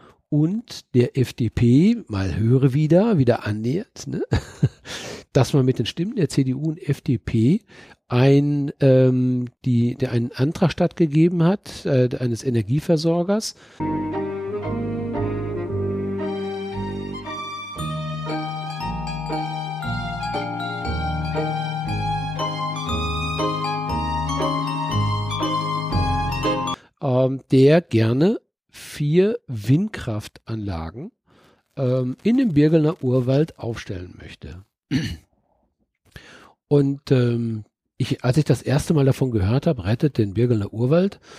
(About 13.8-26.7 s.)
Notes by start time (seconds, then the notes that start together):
Already playing: G1 G2 D#3 A#3 D#4 G4
14.12 G3 D#4 G4 G5 A#5
14.46 G#2
14.51 G#3 C4 G#4
14.56 D#4
14.60 F4 A#4
14.64 G#1 A#3 D#4 F5 C6
14.98 G#2
15.02 A#3
15.06 D4
15.11 F4 G#4
15.15 G#1 G#3 D4 F5 A#5
15.50 G2 F4
15.55 F3 A#3
15.60 D#4
15.64 G4
15.69 G1 G3
16.21 D#4 G5 A#5
16.73 G1 A#5
17.13 C6
17.26 D#4 A#5 D6
17.78 D#2 D#3 D#5 D#6, triangle
17.95 A#3
18.13 D#4
18.29 D#4 G4 A#4 G5
18.47 A#4
18.64 G4 G#5
18.70 G#5
18.80 A#1 A#2 D#3 A#5
18.98 A#3
19.07 G#5
19.15 D#4
19.26 G#5
19.32 D#4 A#4 G5
19.50 A#4
19.67 G4
19.82 A#1 A#2 F5 F6
20.00 F3
20.17 A#3 G#5
20.23 G#5
20.34 D4 G#4 F5 G5
20.51 G#4
20.59 F5 F6
20.68 D4
20.84 D#2 D#3 G5
21.02 A#3
21.19 D#4
21.23 G#5
21.35 D#4 A#4 D#5 G5
21.53 D#4
21.70 A#4
21.87 G#1 G#2 G#5
22.05 D#3
22.21 C4
22.37 D#4 G#4 C5 C6
22.55 G#4
22.72 D#4 D6
22.89 D#2 G#2 D#6
23.05 D#3
23.22 C4
23.39 D#4 G#4 C5 C6
23.56 G#4
23.64 G#5
23.73 D#4
23.89 D#2 D#3 A#5
24.07 A#3
24.24 C#4 C#6
24.29 C#6
24.40 D#4 G4 C#5 C6
24.57 G4
24.66 A#5
24.75 D#4
24.91 G#1 G#2 C6
25.09 D#3
25.26 C4 D6
25.31 D6
25.41 D#4 G#4 C5 C6
25.59 G#4
25.76 D#4
25.92 F1 F2 G#5
26.09 C3
26.25 C4
26.31 A#5
26.41 D#4 G#4 C5 C6
26.59 G#4
26.67 D6